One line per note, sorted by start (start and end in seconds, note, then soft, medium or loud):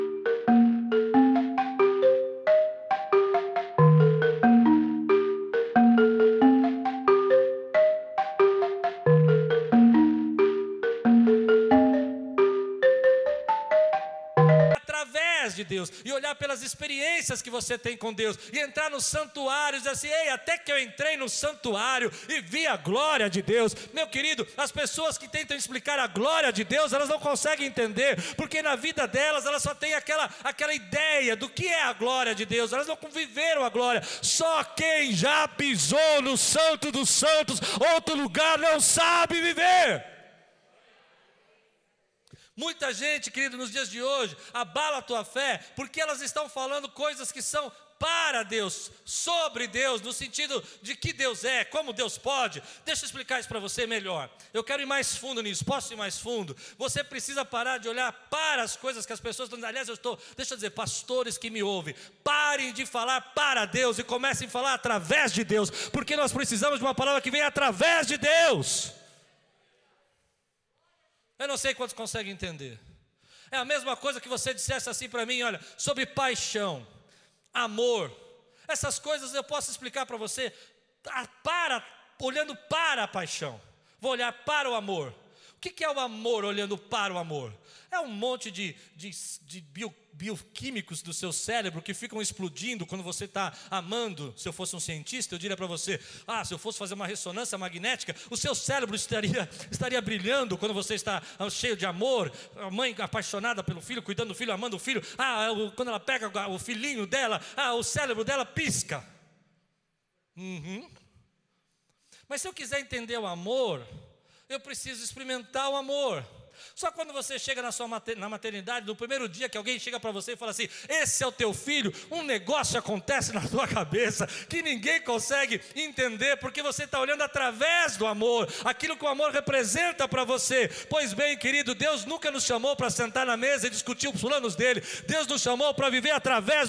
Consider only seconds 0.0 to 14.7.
0.00 0.48 G4 medium
0.26 0.92 A#4 medium
0.48 0.92 A#3 medium
0.92 1.36 A4 medium
1.14 1.58 C4 medium
1.36 2.02 F5 medium
1.58 2.24 G5 medium
1.79 2.24 G4 medium
2.02 2.68 C5 medium
2.47 2.91 D#5 medium
2.91 3.56 G5 medium
3.13 3.56 G4 medium
3.34 3.55 F5 medium
3.56 4.00 F5 medium
3.78 4.22 D#3 medium
4.00 4.66 A4 medium
4.22 4.88 A#4 medium
4.43 4.88 A#3 medium
4.66 5.32 D#4 medium
5.09 5.54 G4 medium
5.54 6.20 A#4 medium
5.76 6.20 A#3 medium
5.98 6.18 A4 medium
6.20 6.64 A4 medium
6.42 6.86 C4 medium
6.64 7.30 F5 medium
6.85 7.52 G5 medium
7.08 7.52 G4 medium
7.30 7.96 C5 medium
7.74 8.41 D#5 medium
8.18 8.84 G5 medium
8.40 8.84 G4 medium
8.62 8.83 F5 medium
8.84 9.28 F5 medium
9.06 9.51 D#3 medium
9.28 9.95 A4 medium
9.50 10.17 A#4 medium
9.72 10.17 A#3 medium
9.94 10.61 D#4 medium
10.39 10.83 G4 medium
10.83 11.50 A#4 medium
11.05 11.49 A#3 medium
11.27 11.47 A4 medium
11.48 11.93 A4 medium
11.71 12.16 C4 medium
11.71 12.38 D#5 medium
11.93 12.60 D5 medium
12.38 12.82 G4 medium
12.83 13.03 C5 medium
13.04 13.48 C5 medium
13.26 13.93 D5 medium
13.49 14.15 A5 medium
13.71 14.15 D#5 medium
13.93 14.36 G5 medium
14.37 14.75 D#3 medium
14.37 14.58 G5 medium
14.49 14.69 D#5 medium
14.60 14.75 D5 medium
14.71 14.75 D#5 medium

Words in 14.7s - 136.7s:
através de Deus, e olhar pelas experiências que você tem com Deus e entrar no santuário e dizer assim: ei, até que eu entrei no santuário e vi a glória de Deus. Meu querido, as pessoas que tentam explicar a glória de Deus, elas não conseguem entender, porque na vida delas elas só têm aquela, aquela ideia do que é a glória de Deus, elas não viveram a glória. Só quem já pisou no Santo dos Santos, outro lugar, não sabe viver. Muita gente, querido, nos dias de hoje, abala a tua fé, porque elas estão falando coisas que são para Deus, sobre Deus, no sentido de que Deus é, como Deus pode. Deixa eu explicar isso para você melhor. Eu quero ir mais fundo nisso. Posso ir mais fundo? Você precisa parar de olhar para as coisas que as pessoas estão. Aliás, eu estou. Deixa eu dizer, pastores que me ouvem, parem de falar para Deus e comecem a falar através de Deus, porque nós precisamos de uma palavra que venha através de Deus. Eu não sei quantos conseguem entender. É a mesma coisa que você dissesse assim para mim, olha, sobre paixão amor. Essas coisas eu posso explicar para você para, olhando para a paixão. Vou olhar para o amor. O que é o amor olhando para o amor? É um monte de, de, de bio, bioquímicos do seu cérebro que ficam explodindo quando você está amando. Se eu fosse um cientista, eu diria para você: ah, se eu fosse fazer uma ressonância magnética, o seu cérebro estaria, estaria brilhando quando você está ah, cheio de amor. A mãe apaixonada pelo filho, cuidando do filho, amando o filho. Ah, quando ela pega o filhinho dela, ah, o cérebro dela pisca. Uhum. Mas se eu quiser entender o amor, eu preciso experimentar o amor. Só quando você chega na sua na maternidade, no primeiro dia que alguém chega para você e fala assim: "Esse é o teu filho", um negócio acontece na tua cabeça que ninguém consegue entender, porque você está olhando através do amor, aquilo que o amor representa para você. Pois bem, querido, Deus nunca nos chamou para sentar na mesa e discutir os planos dele. Deus nos chamou para viver através